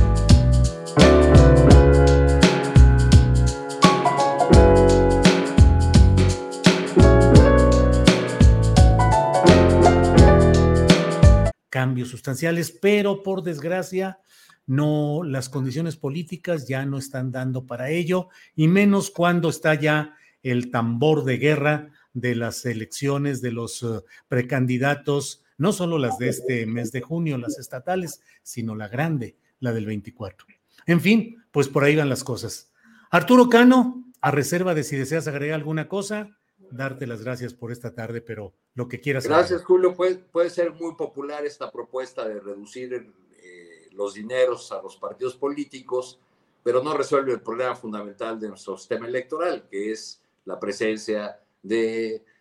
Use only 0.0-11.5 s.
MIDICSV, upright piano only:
0, 0, Header, 1, 2, 480
1, 0, Start_track
1, 0, Tempo, 705882
1, 1160, Time_signature, 4, 2, 24, 8
1, 7832, End_track
2, 0, Start_track
2, 0, Title_t, "Upright piano"
2, 0, Program_c, 0, 0
2, 0, Control_c, 0, 64, 127
2, 0, Note_on_c, 0, 52, 86
2, 0, Note_on_c, 0, 59, 80
2, 0, Note_on_c, 0, 66, 80
2, 0, Note_on_c, 0, 68, 80
2, 0, Note_on_c, 0, 74, 100
2, 656, Note_on_c, 0, 50, 89
2, 669, Note_on_c, 0, 60, 80
2, 680, Note_on_c, 0, 64, 78
2, 688, Control_c, 0, 64, 0
2, 689, Note_off_c, 0, 74, 0
2, 690, Note_off_c, 0, 66, 0
2, 690, Note_off_c, 0, 68, 0
2, 692, Note_off_c, 0, 52, 0
2, 692, Note_off_c, 0, 59, 0
2, 692, Note_on_c, 0, 66, 79
2, 705, Note_on_c, 0, 74, 96
2, 793, Control_c, 0, 64, 127
2, 873, Note_off_c, 0, 50, 0
2, 879, Note_off_c, 0, 60, 0
2, 885, Note_off_c, 0, 64, 0
2, 891, Note_off_c, 0, 66, 0
2, 896, Note_on_c, 0, 50, 82
2, 897, Note_off_c, 0, 74, 0
2, 908, Note_on_c, 0, 60, 74
2, 919, Note_on_c, 0, 64, 76
2, 932, Note_on_c, 0, 66, 72
2, 944, Note_on_c, 0, 71, 90
2, 1100, Note_off_c, 0, 50, 0
2, 1106, Note_off_c, 0, 60, 0
2, 1112, Note_off_c, 0, 64, 0
2, 1118, Note_off_c, 0, 66, 0
2, 1124, Note_off_c, 0, 71, 0
2, 1135, Note_on_c, 0, 49, 90
2, 1148, Note_on_c, 0, 61, 79
2, 1160, Note_on_c, 0, 65, 84
2, 1170, Control_c, 0, 64, 0
2, 1172, Note_on_c, 0, 68, 79
2, 1183, Note_on_c, 0, 71, 100
2, 1278, Control_c, 0, 64, 127
2, 1852, Note_off_c, 0, 49, 0
2, 1858, Note_off_c, 0, 61, 0
2, 1864, Note_off_c, 0, 65, 0
2, 1870, Note_off_c, 0, 68, 0
2, 1876, Note_off_c, 0, 71, 0
2, 2602, Note_on_c, 0, 85, 60
2, 2606, Note_on_c, 0, 80, 55
2, 2746, Note_off_c, 0, 85, 0
2, 2748, Note_off_c, 0, 80, 0
2, 2754, Note_on_c, 0, 83, 73
2, 2757, Note_on_c, 0, 77, 57
2, 2836, Note_off_c, 0, 83, 0
2, 2838, Note_off_c, 0, 77, 0
2, 2840, Note_on_c, 0, 80, 72
2, 2844, Note_on_c, 0, 73, 59
2, 2984, Note_off_c, 0, 80, 0
2, 2987, Note_off_c, 0, 73, 0
2, 2993, Note_on_c, 0, 77, 64
2, 2997, Note_on_c, 0, 71, 57
2, 3057, Note_on_c, 0, 54, 83
2, 3070, Note_on_c, 0, 61, 81
2, 3082, Note_on_c, 0, 64, 78
2, 3090, Control_c, 0, 64, 0
2, 3094, Note_on_c, 0, 68, 81
2, 3096, Note_off_c, 0, 71, 0
2, 3106, Note_on_c, 0, 71, 97
2, 3194, Control_c, 0, 64, 127
2, 3221, Note_off_c, 0, 77, 0
2, 3773, Note_off_c, 0, 54, 0
2, 3779, Note_off_c, 0, 61, 0
2, 3785, Note_off_c, 0, 64, 0
2, 3791, Note_off_c, 0, 68, 0
2, 3797, Note_off_c, 0, 71, 0
2, 4735, Note_on_c, 0, 54, 81
2, 4748, Note_on_c, 0, 61, 70
2, 4760, Note_on_c, 0, 64, 71
2, 4772, Note_on_c, 0, 68, 75
2, 4784, Note_on_c, 0, 73, 89
2, 4940, Note_off_c, 0, 54, 0
2, 4946, Note_off_c, 0, 61, 0
2, 4952, Note_off_c, 0, 64, 0
2, 4958, Note_off_c, 0, 68, 0
2, 4964, Note_off_c, 0, 73, 0
2, 4974, Note_on_c, 0, 47, 87
2, 4986, Note_on_c, 0, 59, 81
2, 4999, Note_on_c, 0, 62, 80
2, 5009, Control_c, 0, 64, 0
2, 5011, Note_on_c, 0, 69, 79
2, 5023, Note_on_c, 0, 72, 77
2, 5066, Note_on_c, 0, 73, 94
2, 5067, Note_off_c, 0, 72, 0
2, 5108, Control_c, 0, 64, 127
2, 5692, Note_off_c, 0, 47, 0
2, 5697, Note_off_c, 0, 59, 0
2, 5704, Note_off_c, 0, 62, 0
2, 5710, Note_off_c, 0, 69, 0
2, 5737, Note_off_c, 0, 73, 0
2, 5959, Note_on_c, 0, 78, 61
2, 5963, Note_on_c, 0, 73, 51
2, 6104, Note_off_c, 0, 78, 0
2, 6106, Note_off_c, 0, 73, 0
2, 6113, Note_on_c, 0, 83, 67
2, 6117, Note_on_c, 0, 78, 60
2, 6196, Note_off_c, 0, 83, 0
2, 6198, Note_off_c, 0, 78, 0
2, 6200, Note_on_c, 0, 81, 70
2, 6203, Note_on_c, 0, 76, 56
2, 6345, Note_off_c, 0, 81, 0
2, 6346, Note_off_c, 0, 76, 0
2, 6352, Note_on_c, 0, 78, 65
2, 6355, Note_on_c, 0, 73, 55
2, 6414, Note_on_c, 0, 53, 89
2, 6427, Note_on_c, 0, 60, 81
2, 6438, Note_on_c, 0, 67, 81
2, 6449, Control_c, 0, 64, 0
2, 6450, Note_on_c, 0, 69, 82
2, 6462, Note_on_c, 0, 75, 93
2, 6565, Control_c, 0, 64, 127
2, 6580, Note_off_c, 0, 78, 0
2, 6582, Note_off_c, 0, 73, 0
2, 6632, Note_off_c, 0, 53, 0
2, 6638, Note_off_c, 0, 60, 0
2, 6644, Note_off_c, 0, 67, 0
2, 6650, Note_off_c, 0, 69, 0
2, 6654, Note_on_c, 0, 53, 78
2, 6656, Note_off_c, 0, 75, 0
2, 6667, Note_on_c, 0, 60, 71
2, 6679, Note_on_c, 0, 67, 75
2, 6691, Note_on_c, 0, 69, 72
2, 6703, Note_on_c, 0, 77, 92
2, 6859, Note_off_c, 0, 53, 0
2, 6866, Note_off_c, 0, 60, 0
2, 6872, Note_off_c, 0, 67, 0
2, 6878, Note_off_c, 0, 69, 0
2, 6884, Note_off_c, 0, 77, 0
2, 6894, Note_on_c, 0, 52, 84
2, 6906, Note_on_c, 0, 59, 81
2, 6918, Note_on_c, 0, 66, 80
2, 6927, Control_c, 0, 64, 0
2, 6930, Note_on_c, 0, 68, 81
2, 6943, Note_on_c, 0, 73, 74
2, 6988, Note_off_c, 0, 73, 0
2, 6988, Note_on_c, 0, 74, 96
2, 7058, Control_c, 0, 64, 127
2, 7612, Note_off_c, 0, 52, 0
2, 7617, Note_off_c, 0, 59, 0
2, 7624, Note_off_c, 0, 66, 0
2, 7629, Note_off_c, 0, 74, 0
2, 7630, Note_off_c, 0, 68, 0
2, 7639, Note_on_c, 0, 74, 72
2, 7781, Note_off_c, 0, 74, 0
2, 7791, Note_on_c, 0, 76, 75
2, 7832, Note_off_c, 0, 76, 0
2, 7832, End_track
0, 0, End_of_file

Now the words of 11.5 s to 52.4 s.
cambios sustanciales, pero por desgracia no las condiciones políticas ya no están dando para ello y menos cuando está ya el tambor de guerra de las elecciones de los eh, precandidatos, no solo las de este mes de junio, las estatales, sino la grande, la del 24. En fin, pues por ahí van las cosas. Arturo Cano, a reserva de si deseas agregar alguna cosa, darte las gracias por esta tarde, pero lo que quieras. Gracias, Julio. Puede, puede ser muy popular esta propuesta de reducir eh, los dineros a los partidos políticos, pero no resuelve el problema fundamental de nuestro sistema electoral, que es la presencia de